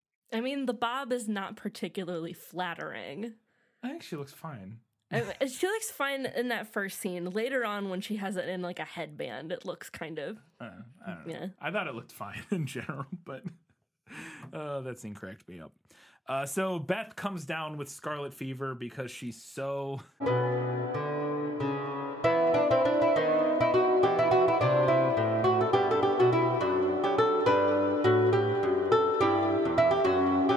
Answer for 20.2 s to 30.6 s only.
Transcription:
20.26 20.81 B2 soft
20.26 21.23 B3 soft
20.94 21.48 D3 soft
21.60 22.12 C#3 soft
22.24 22.61 E3 medium
22.24 22.70 B3 soft
22.24 22.53 E4 medium
22.54 22.70 D4 medium
22.71 22.85 C4 medium
22.71 23.00 E4 soft
22.85 23.00 D4 medium
23.02 23.16 E4 medium
23.16 23.51 D#3 soft
23.16 24.00 B3 soft
23.16 23.58 D#4 medium
23.60 23.95 D#4 soft
23.60 23.73 E4 medium
23.74 24.02 F#4 medium
24.03 24.50 E3 medium
24.03 25.73 B3 soft
24.03 24.18 G4 medium
24.19 24.31 E4 medium
24.31 24.47 F#4 medium
24.48 24.60 E4 medium
24.61 25.08 C3 medium
24.61 24.88 D4 medium
24.88 25.44 E4 medium
25.17 25.64 A2 medium
25.44 25.61 F#4 medium
25.61 25.73 A4 medium
25.73 26.09 G2 medium
25.73 26.57 B3 soft
25.73 25.89 G4 medium
25.91 26.02 A4 medium
26.03 26.18 G4 medium
26.19 26.54 B2 medium
26.19 26.32 F#4 medium
26.33 26.60 E4 medium
26.61 26.95 F#2 medium
26.61 27.43 D4 soft
26.61 27.02 F#4 medium
27.04 27.38 F#3 soft
27.04 27.18 G4 medium
27.18 27.46 A4 medium
27.46 27.93 G2 medium
27.46 29.16 D4 soft
27.46 28.01 B4 medium
28.04 28.51 A2 medium
28.04 28.32 F#4 medium
28.33 28.88 G4 medium
28.63 29.09 F#2 medium
28.92 29.19 A4 medium
29.21 29.55 G2 medium
29.21 29.77 E4 soft
29.21 29.75 G4 medium
29.65 29.99 E2 medium
29.78 29.92 E4 medium
29.91 30.05 G4 medium
30.04 30.39 F#2 medium
30.04 30.56 C#4 soft
30.04 30.46 F#4 medium
30.49 30.56 F#3 medium
30.49 30.56 G4 medium

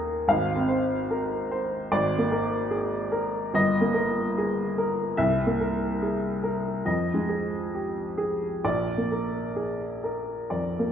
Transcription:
0.00 0.25 D#2 soft
0.00 0.31 A#3 soft
0.00 0.31 G#4 soft
0.00 0.32 A#4 soft
0.00 0.31 D#5 medium
0.28 1.87 G#1 medium
0.28 0.94 F5 medium
0.56 0.99 C4 soft
0.68 1.34 C5 soft
1.11 1.51 A#4 soft
1.51 1.92 C5 soft
1.92 3.50 G#1 medium
1.92 2.56 D5 medium
2.18 2.61 A#3 soft
2.31 2.96 A#4 soft
2.70 3.12 G#4 soft
3.12 3.53 A#4 soft
3.54 5.15 G1 medium
3.54 4.20 D#5 medium
3.81 4.25 A#3 soft
3.94 4.60 A#4 medium
4.38 4.78 G#4 soft
4.78 5.19 A#4 soft
5.17 6.81 C2 medium
5.17 5.84 E5 medium
5.46 5.91 A#3 soft
5.61 6.27 A#4 soft
6.02 6.43 G#4 soft
6.43 6.86 A#4 soft
6.85 8.59 F2 soft
6.85 7.55 D#5 medium
7.14 7.60 G#3 soft
7.29 7.99 G#4 soft
7.74 8.18 G4 soft
8.18 8.63 G#4 soft
8.65 10.47 A#1 soft
8.65 9.39 D5 medium
8.98 9.46 A#3 soft
9.12 9.86 A#4 soft
9.56 10.03 G#4 soft
10.04 10.77 A#4 soft
10.50 10.92 F2 soft
10.50 10.92 D5 soft
10.79 10.92 A#3 soft

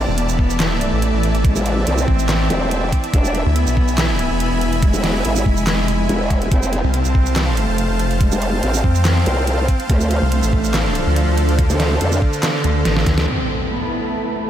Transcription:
0.00 3.10 E3 medium
0.00 3.10 D5 medium
0.00 6.48 E5 medium
0.00 3.10 A5 medium
0.08 0.27 E1 loud
0.18 0.73 B3 loud
0.18 closed hi-hat medium
0.29 0.91 E1 loud
0.29 shaker medium
0.39 kick medium
0.50 shaker medium
0.60 snare loud
0.60 clap medium
0.60 closed hi-hat medium
0.81 1.37 A3 loud
0.81 closed hi-hat medium
0.92 1.12 A1 loud
1.02 closed hi-hat medium
1.13 1.54 A1 loud
1.23 closed hi-hat medium
1.35 closed hi-hat soft
1.45 1.75 G#3 medium
1.45 kick loud
1.45 closed hi-hat medium
1.56 1.85 A1 loud
1.56 shaker medium
1.66 closed hi-hat medium
1.87 2.06 C2 loud
1.87 3.06 C4 loud
1.87 closed hi-hat medium
1.98 shaker medium
2.08 2.49 A1 loud
2.08 kick medium
2.19 shaker medium
2.29 snare loud
2.29 clap medium
2.29 closed hi-hat medium
2.50 2.91 E1 medium
2.50 closed hi-hat medium
2.71 closed hi-hat medium
2.92 kick medium
2.92 closed hi-hat medium
3.04 closed hi-hat soft
3.14 3.44 E1 loud
3.14 3.44 D4 loud
3.14 6.48 E4 medium
3.14 6.48 G#5 medium
3.14 6.48 B5 medium
3.14 kick loud
3.14 closed hi-hat medium
3.25 shaker medium
3.35 closed hi-hat soft
3.46 3.65 D2 loud
3.56 4.11 B3 loud
3.56 closed hi-hat medium
3.67 4.29 B1 loud
3.67 shaker medium
3.77 kick medium
3.88 shaker medium
3.98 snare loud
3.98 clap medium
3.98 closed hi-hat medium
4.19 4.75 B3 loud
4.19 closed hi-hat medium
4.30 4.50 E1 loud
4.40 closed hi-hat medium
4.52 4.92 E1 loud
4.61 closed hi-hat medium
4.73 closed hi-hat soft
4.83 5.13 G#3 medium
4.83 kick loud
4.83 closed hi-hat medium
4.94 5.23 E1 loud
4.94 shaker medium
5.04 snare medium
5.04 closed hi-hat soft
5.25 5.44 G#1 loud
5.25 6.44 G#3 loud
5.25 closed hi-hat medium
5.36 shaker medium
5.46 6.08 F1 loud
5.46 kick medium
5.57 shaker medium
5.67 snare loud
5.67 clap medium
5.67 closed hi-hat medium
5.88 closed hi-hat soft
6.09 6.50 E1 loud
6.09 closed hi-hat medium
6.30 kick medium
6.30 closed hi-hat medium
6.42 closed hi-hat soft
6.52 6.82 F1 loud
6.52 6.82 C4 loud
6.52 13.24 C5 medium
6.52 13.24 F5 medium
6.52 9.86 A5 medium
6.52 kick loud
6.52 closed hi-hat medium
6.63 shaker medium
6.73 closed hi-hat soft
6.84 7.03 C2 loud
6.94 7.49 C4 loud
6.94 closed hi-hat medium
7.05 7.67 C2 loud
7.05 shaker medium
7.15 kick medium
7.26 shaker medium
7.36 snare loud
7.36 clap medium
7.36 closed hi-hat medium
7.57 8.13 A3 loud
7.57 closed hi-hat medium
7.68 7.88 F1 loud
7.78 closed hi-hat medium
7.90 8.30 F1 loud
7.99 closed hi-hat medium
8.11 closed hi-hat soft
8.21 8.51 G#3 medium
8.21 kick loud
8.21 closed hi-hat medium
8.32 8.61 F1 loud
8.32 shaker medium
8.42 closed hi-hat medium
8.63 8.82 A1 loud
8.63 9.82 C4 loud
8.63 closed hi-hat medium
8.74 shaker medium
8.84 9.25 F2 loud
8.84 kick medium
8.95 shaker medium
9.05 snare loud
9.05 clap medium
9.05 closed hi-hat medium
9.26 9.67 C2 loud
9.26 closed hi-hat medium
9.47 closed hi-hat medium
9.68 kick medium
9.68 closed hi-hat medium
9.80 closed hi-hat soft
9.90 10.20 D2 loud
9.90 10.20 A3 loud
9.90 13.24 D4 medium
9.90 13.24 A4 medium
9.90 kick loud
9.90 closed hi-hat medium
10.01 shaker medium
10.11 closed hi-hat medium
10.22 10.41 C2 loud
10.32 10.87 A3 loud
10.32 closed hi-hat medium
10.43 11.05 A1 loud
10.43 shaker medium
10.53 kick medium
10.64 shaker medium
10.74 snare loud
10.74 clap medium
10.74 closed hi-hat medium
10.95 11.51 F3 loud
10.95 closed hi-hat medium
11.06 11.26 D2 loud
11.16 closed hi-hat medium
11.28 11.68 D2 loud
11.38 closed hi-hat medium
11.49 closed hi-hat soft
11.59 11.89 D3 medium
11.59 kick loud
11.59 closed hi-hat medium
11.70 11.99 D2 loud
11.70 shaker medium
11.80 snare medium
11.80 closed hi-hat medium
12.01 12.20 F2 loud
12.01 13.20 D3 loud
12.01 closed hi-hat medium
12.12 shaker medium
12.22 kick medium
12.33 shaker medium
12.43 snare loud
12.43 clap medium
12.43 closed hi-hat medium
12.64 12.84 D2 loud
12.64 closed hi-hat medium
12.85 13.05 A1 medium
12.85 snare medium
12.85 closed hi-hat medium
12.97 snare medium
13.06 13.26 D2 loud
13.06 kick medium
13.06 snare medium
13.06 closed hi-hat medium
13.18 snare medium
13.18 closed hi-hat soft
13.28 14.50 A3 medium
13.28 13.58 C4 medium
13.28 14.50 E4 medium
13.28 14.50 A4 medium
13.28 14.50 B4 medium
13.28 14.50 A5 medium
13.28 crash medium
13.28 impact medium
13.44 14.50 B5 medium
13.63 14.50 E5 medium
13.70 14.25 B3 medium
14.33 14.50 A3 medium

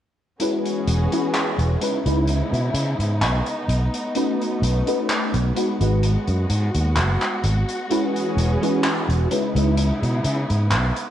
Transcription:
0.40 1.80 E3 medium
0.40 1.06 G#3 medium
0.40 1.79 B3 medium
0.40 1.06 C#4 medium
0.40 1.80 C#4 medium
0.40 1.06 E4 medium
0.40 1.80 F#4 medium
0.40 1.07 F#4 medium
0.40 1.80 G#4 medium
0.40 1.07 B4 medium
0.40 closed hi-hat medium
0.66 closed hi-hat soft
0.87 1.06 E1 medium
0.87 closed hi-hat medium
1.12 1.75 G#3 medium
1.12 1.76 C#4 medium
1.12 1.76 E4 medium
1.12 1.76 F#4 medium
1.12 1.76 B4 medium
1.12 closed hi-hat medium
1.34 clap loud
1.34 closed hi-hat medium
1.59 1.75 E1 medium
1.59 closed hi-hat soft
1.80 3.66 C#3 medium
1.80 3.66 G#3 medium
1.80 2.00 G#3 medium
1.80 7.86 B3 medium
1.80 2.00 C#4 medium
1.80 5.52 D#4 medium
1.80 2.00 D#4 medium
1.80 3.66 E4 medium
1.80 2.00 E4 medium
1.80 2.01 B4 medium
1.80 closed hi-hat medium
2.05 2.41 C#2 medium
2.05 2.32 G#3 medium
2.05 2.33 C#4 medium
2.05 2.33 D#4 medium
2.05 2.33 E4 medium
2.05 2.33 B4 medium
2.05 closed hi-hat medium
2.27 closed hi-hat medium
2.52 2.69 B2 medium
2.52 closed hi-hat soft
2.74 2.93 C#3 medium
2.74 closed hi-hat medium
2.99 3.23 G#2 medium
2.99 closed hi-hat medium
3.21 3.40 B1 medium
3.21 clap loud
3.21 closed hi-hat medium
3.46 closed hi-hat soft
3.68 3.87 B1 medium
3.68 5.54 A3 medium
3.68 closed hi-hat medium
3.94 closed hi-hat medium
4.15 4.81 A3 medium
4.15 4.81 C#4 medium
4.15 4.81 D#4 medium
4.15 4.82 F#4 medium
4.15 4.82 B4 medium
4.15 closed hi-hat medium
4.41 closed hi-hat soft
4.62 4.81 B1 medium
4.62 closed hi-hat medium
4.86 5.50 A3 medium
4.86 5.51 C#4 medium
4.86 5.51 D#4 medium
4.86 5.51 F#4 medium
4.86 5.51 B4 medium
4.86 closed hi-hat medium
5.09 clap loud
5.09 closed hi-hat medium
5.34 5.51 B1 medium
5.34 closed hi-hat medium
5.55 5.75 G#3 medium
5.55 7.88 G#3 medium
5.55 5.75 B3 medium
5.55 5.75 D#4 medium
5.55 9.27 F#4 medium
5.55 5.75 F#4 medium
5.55 5.75 B4 medium
5.55 closed hi-hat medium
5.80 6.16 G#1 medium
5.80 6.07 G#3 medium
5.80 6.07 B3 medium
5.80 6.08 D#4 medium
5.80 6.08 F#4 medium
5.80 6.08 B4 medium
5.80 closed hi-hat medium
6.03 closed hi-hat medium
6.28 6.44 F#2 medium
6.28 closed hi-hat soft
6.50 6.69 G#2 loud
6.50 closed hi-hat medium
6.75 6.98 D#2 medium
6.75 closed hi-hat medium
6.96 7.16 F#1 medium
6.96 clap loud
6.96 closed hi-hat medium
7.21 clap soft
7.21 closed hi-hat soft
7.44 7.63 G#1 medium
7.44 closed hi-hat medium
7.69 closed hi-hat medium
7.90 9.30 E3 medium
7.90 8.56 G#3 medium
7.90 9.30 B3 medium
7.90 8.56 C#4 medium
7.90 9.30 C#4 medium
7.90 8.57 E4 medium
7.90 8.57 F#4 medium
7.90 9.30 G#4 medium
7.90 8.57 B4 medium
7.90 closed hi-hat medium
8.16 closed hi-hat medium
8.37 8.56 E1 medium
8.37 closed hi-hat medium
8.61 9.25 G#3 medium
8.61 9.26 C#4 medium
8.61 9.26 E4 medium
8.61 9.26 F#4 medium
8.61 9.26 B4 medium
8.61 closed hi-hat medium
8.84 clap loud
8.84 closed hi-hat medium
9.09 9.25 E1 medium
9.09 closed hi-hat medium
9.30 11.11 C#3 medium
9.30 9.50 G#3 medium
9.30 11.11 G#3 medium
9.30 11.11 B3 medium
9.30 9.50 C#4 medium
9.30 9.50 D#4 medium
9.30 11.11 D#4 medium
9.30 11.11 E4 medium
9.30 9.50 E4 medium
9.30 9.50 B4 medium
9.30 closed hi-hat medium
9.55 9.90 C#2 medium
9.55 9.82 G#3 medium
9.55 9.83 C#4 medium
9.55 9.83 D#4 medium
9.55 9.83 E4 medium
9.55 9.83 B4 medium
9.55 closed hi-hat medium
9.77 closed hi-hat medium
10.03 10.19 B2 loud
10.03 closed hi-hat medium
10.24 10.43 C#3 medium
10.24 closed hi-hat medium
10.50 10.73 G#2 medium
10.50 closed hi-hat medium
10.71 10.90 B1 medium
10.71 clap loud
10.71 closed hi-hat medium
10.96 closed hi-hat soft

